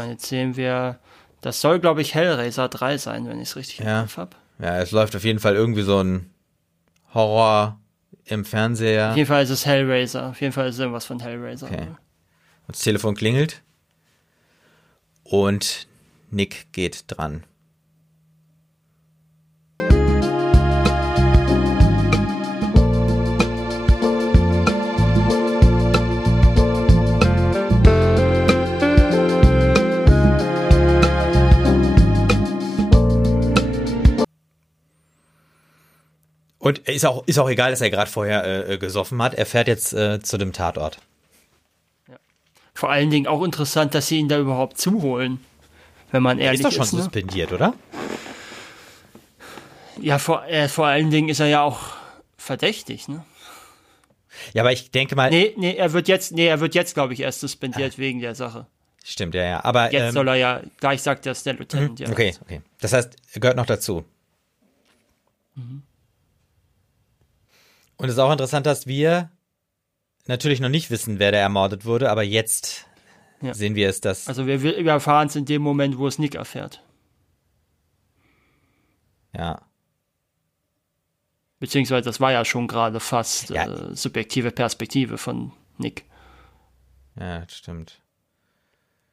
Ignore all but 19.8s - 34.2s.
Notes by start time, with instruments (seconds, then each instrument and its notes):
Already playing: reed electric piano F3 D#4 G4 A4, alto saxophone C5
19.89 fingered electric bass C#2, reed electric piano C#3 C4 D#4 F4 G#4, string section F4 D#5 G#5, alto saxophone G#4, kick, closed hi-hat
20.07 cross-stick, closed hi-hat, high conga
20.22 alto saxophone F4, closed hi-hat, muted conga
20.39 closed hi-hat
20.54 fingered electric bass C#2, kick, closed hi-hat, muted conga
20.71 closed hi-hat
20.85 cross-stick, closed hi-hat, high conga
21.02 closed hi-hat
21.16 fingered electric bass C2, closed hi-hat
21.34 kick, closed hi-hat
21.48 reed electric piano G3 C4 C#4 D#4 F4, closed hi-hat
21.66 closed hi-hat
21.80 fingered electric bass G#1, kick, closed hi-hat, muted conga, low conga
21.98 closed hi-hat
22.12 cross-stick, closed hi-hat, high conga
22.29 closed hi-hat
22.44 closed hi-hat
22.61 cross-stick, closed hi-hat, high conga
22.74 fingered electric bass A#1, reed electric piano A#3 A4 C5 D5, string section F4 D5 A5, kick, closed hi-hat, muted conga
22.93 closed hi-hat
23.08 closed hi-hat, muted conga
23.25 closed hi-hat
23.39 cross-stick, closed hi-hat, high conga
23.57 closed hi-hat
23.70 closed hi-hat
23.88 kick, closed hi-hat
24.02 reed electric piano A#3 A4 C5 D5, closed hi-hat, muted conga
24.20 closed hi-hat
24.34 fingered electric bass F2, kick, closed hi-hat, muted conga
24.52 closed hi-hat
24.66 cross-stick, closed hi-hat, high conga
24.83 closed hi-hat
24.98 fingered electric bass A1, closed hi-hat
25.15 closed hi-hat, high conga
25.29 reed electric piano A#3 A4 C5 D5, closed hi-hat, muted conga
25.47 closed hi-hat
25.62 fingered electric bass A#1, kick, closed hi-hat, muted conga
25.80 closed hi-hat
25.94 cross-stick, closed hi-hat, high conga
26.11 closed hi-hat
26.25 fingered electric bass A#1, closed hi-hat
26.42 kick, closed hi-hat
26.56 reed electric piano A#3 A4 C5 D5, kick, closed hi-hat
26.75 closed hi-hat
26.89 fingered electric bass A1, kick, closed hi-hat, muted conga, low conga
27.06 closed hi-hat
27.21 fingered electric bass F1, alto saxophone F3, cross-stick, closed hi-hat, high conga
27.37 closed hi-hat
27.53 alto saxophone G3, closed hi-hat
27.70 fingered electric bass A#1, closed hi-hat, high conga
27.83 fingered electric bass F1, reed electric piano F3 D#4 G4 A4, string section F4 C5 G5, kick, crash, muted conga
27.87 alto saxophone A3
28.02 closed hi-hat
28.17 alto saxophone C4, closed hi-hat, muted conga
28.34 closed hi-hat
28.48 alto saxophone C4, cross-stick, closed hi-hat, high conga
28.66 closed hi-hat
28.80 alto saxophone D4, closed hi-hat
28.97 kick, closed hi-hat
29.10 reed electric piano F3 D#4 G4 A4, alto saxophone C4, closed hi-hat
29.29 closed hi-hat
29.43 fingered electric bass C2, kick, closed hi-hat, muted conga
29.61 closed hi-hat
29.75 cross-stick, closed hi-hat, high conga
29.91 closed hi-hat
30.06 fingered electric bass C#2, reed electric piano C#3 C4 D#4 F4 G#4, alto saxophone G#3, string section F4 D#5 G#5, kick, open hi-hat
30.24 closed hi-hat, high conga
30.39 alto saxophone F3, closed hi-hat, muted conga
30.56 closed hi-hat
30.71 fingered electric bass C#2, kick, closed hi-hat, muted conga
30.89 closed hi-hat
31.02 cross-stick, closed hi-hat, high conga
31.20 closed hi-hat
31.33 fingered electric bass C2, closed hi-hat
31.51 kick, closed hi-hat
31.65 reed electric piano G3 C4 C#4 D#4 F4, closed hi-hat
31.83 closed hi-hat
31.97 fingered electric bass G#1, kick, closed hi-hat, muted conga, low conga
32.15 closed hi-hat
32.29 cross-stick, closed hi-hat, high conga
32.45 closed hi-hat
32.60 open hi-hat
32.78 cross-stick, closed hi-hat, high conga
32.91 fingered electric bass A#1, string machine C3 A#3 D4 A4, reed electric piano A#3 A4 C5 D5, kick, closed hi-hat, muted conga
33.10 closed hi-hat
33.25 closed hi-hat, muted conga
33.42 closed hi-hat
33.56 cross-stick, closed hi-hat, high conga
33.73 closed hi-hat
33.87 closed hi-hat
34.05 kick, closed hi-hat
34.18 reed electric piano A#3 A4 C5 D5, string section F4 D5 A5, closed hi-hat, muted conga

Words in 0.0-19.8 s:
Dann jetzt sehen wir, das soll, glaube ich, Hellraiser 3 sein, wenn ich es richtig im Kopf habe. Ja, es läuft auf jeden Fall irgendwie so ein Horror im Fernseher. Auf jeden Fall ist es Hellraiser. Auf jeden Fall ist es irgendwas von Hellraiser. Okay. Und das Telefon klingelt. Und Nick geht dran.